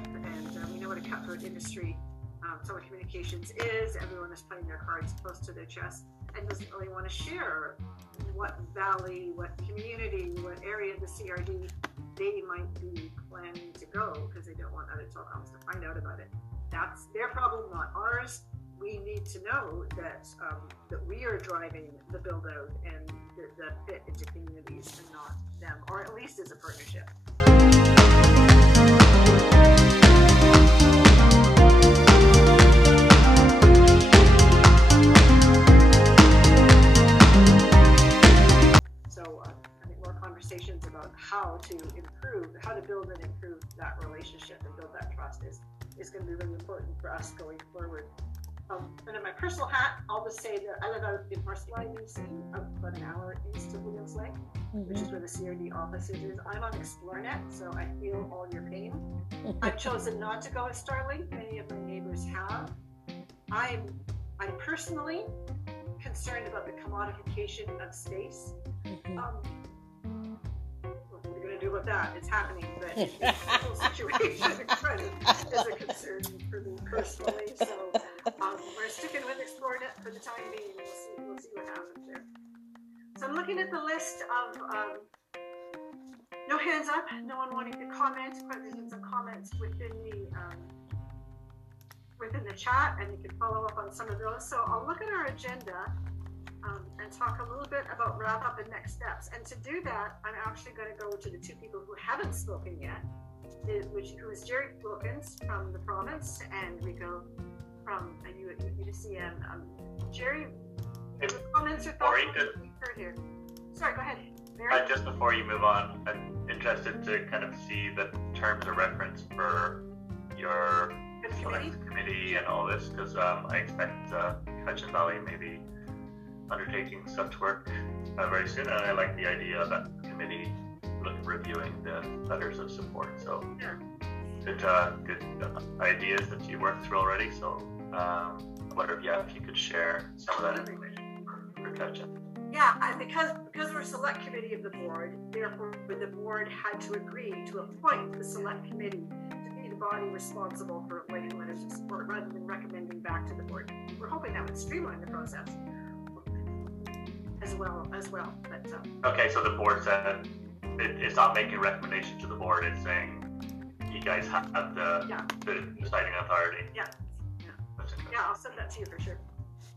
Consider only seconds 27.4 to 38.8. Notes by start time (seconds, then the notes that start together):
Already playing: G#4 C5
27.47 G#1 A#3 C4 D#4 G#4 D#5 A#5, kick, closed hi-hat
27.60 closed hi-hat
27.72 G#1, closed hi-hat
27.85 closed hi-hat
27.98 G#2 D#4, kick, snare, clap, closed hi-hat
28.11 G#1, closed hi-hat
28.24 G#1 A#3 C4 D#4 G#4, kick, closed hi-hat
28.36 C4, closed hi-hat
28.49 G#1, kick, clap, closed hi-hat
28.62 closed hi-hat
28.75 G#1 A#3, closed hi-hat
28.88 closed hi-hat
29.00 G#1, kick, snare, clap, closed hi-hat
29.13 G3, closed hi-hat
29.26 G#1 A#3 C4 D#4 G#4, closed hi-hat
29.39 closed hi-hat
29.52 C2 G3 C4 D#4 G4 D#5 C6, kick, closed hi-hat
29.65 closed hi-hat
29.77 C2, closed hi-hat
29.90 closed hi-hat
30.03 C2 F4, kick, snare, clap, closed hi-hat
30.16 C2, closed hi-hat
30.29 C2 G3 C4 D#4 G4, kick, closed hi-hat
30.41 D#4, closed hi-hat
30.54 D#2, kick, clap, closed hi-hat
30.67 closed hi-hat
30.80 D#2 D4, closed hi-hat
30.93 closed hi-hat
31.06 C2, kick, snare, clap, closed hi-hat
31.18 A#3, closed hi-hat
31.31 C2, closed hi-hat
31.44 closed hi-hat
31.57 D2 A#3 D4 F4 A#4 D5 F5 D6, kick, closed hi-hat
31.70 closed hi-hat
31.82 D2, closed hi-hat
31.95 closed hi-hat
32.08 A#1 G4, kick, snare, clap, closed hi-hat
32.21 D2, closed hi-hat
32.34 D2 A#3 D4 F4 A#4, kick, closed hi-hat
32.46 F4, closed hi-hat
32.59 D2, kick, clap, closed hi-hat
32.72 closed hi-hat
32.85 D2 D4, closed hi-hat
32.98 closed hi-hat
33.11 D2, kick, snare, clap, closed hi-hat
33.23 C4, closed hi-hat
33.36 D2 A#3 D4 F4 A#4, closed hi-hat
33.49 closed hi-hat
33.62 F1 G#3 C4 F4 G#4 C5 C6, kick, closed hi-hat
33.75 closed hi-hat
33.88 F1, closed hi-hat
34.01 closed hi-hat
34.13 F1 G4, kick, snare, clap, closed hi-hat
34.26 F1, closed hi-hat
34.39 F1 G#3 C4 F4 G#4, kick, closed hi-hat
34.52 F4, closed hi-hat
34.65 G#1, kick, clap, closed hi-hat
34.77 closed hi-hat
34.90 G#1 D4, closed hi-hat
35.03 closed hi-hat
35.16 F1, kick, snare, clap, closed hi-hat
35.29 C4, closed hi-hat
35.42 F1, closed hi-hat
35.54 closed hi-hat
35.67 G#1 A#3 C4 D#4 G#4 D#5 A#5, kick, closed hi-hat
35.80 closed hi-hat
35.93 G#1, closed hi-hat
36.06 closed hi-hat
36.18 G#2 D#4, kick, snare, clap, closed hi-hat
36.31 G#1, closed hi-hat
36.44 G#1 A#3 C4 D#4 G#4, kick, closed hi-hat
36.57 C4, closed hi-hat
36.70 G#1, kick, clap, closed hi-hat
36.83 closed hi-hat
36.95 G#1 A#3, closed hi-hat
37.08 closed hi-hat
37.21 G#1, kick, snare, clap, closed hi-hat
37.34 G3, closed hi-hat
37.47 G#1 A#3 C4 D#4 G#4, closed hi-hat
37.59 closed hi-hat
37.72 C2 G3 C4 D#4 G4 C6, kick, closed hi-hat
37.85 closed hi-hat
37.98 C2, closed hi-hat
38.11 closed hi-hat
38.23 C2 F4, kick, snare, clap, closed hi-hat
38.36 C2, closed hi-hat
38.49 C2 G3 C4 D#4 G4, kick, closed hi-hat
38.62 D#4, closed hi-hat
38.75 D#2, kick, clap, closed hi-hat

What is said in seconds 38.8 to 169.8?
So uh, I think more conversations about how to improve, how to build and improve that relationship and build that trust is is going to be really important for us going forward. Um, and in my personal hat, I'll just say that I live out in Marcellite, BC, about an hour east of Williams Lake, mm-hmm. which is where the CRD office is. I'm on Xplornet, so I feel all your pain. I've chosen not to go with Starlink. Many of my neighbors have. I'm, I'm personally concerned about the commodification of space. Mm-hmm. Um, what are we going to do about that? It's happening, but the whole situation kind of is a concern for me personally. So um, we're sticking with Xplornet for the time being. We'll see, we'll see what happens there. So I'm looking at the list of um, no hands up, no one wanting to comment. Quite there's some comments within the um, within the chat, and you can follow up on some of those. So I'll look at our agenda um, and talk a little bit about wrap up and next steps. And to do that, I'm actually going to go to the two people who haven't spoken yet, which who is Jerry Wilkins from the province and Rico from UBCM. Um, Jerry, hey, comments or thoughts heard here? Sorry, go ahead. Uh, just before you move on, I'm interested to kind of see the terms of reference for your committee? committee and all this because um, I expect uh, Cowichan Valley maybe undertaking such work uh, very soon, and I like the idea of that committee look, reviewing the letters of support. So yeah. good, uh, good ideas that you worked through already. So um, I wonder if yeah, if you could share some of that information for, for Cowichan. Yeah, because because we're a select committee of the board, therefore the board had to agree to appoint the select committee the body responsible for writing letters of support rather than recommending back to the board. We're hoping that would streamline the process as well as well. But um, okay, so the board said it, it's not making recommendation to the board; it's saying you guys have the, yeah. the deciding authority. Yeah, yeah, yeah. I'll send that to you for sure.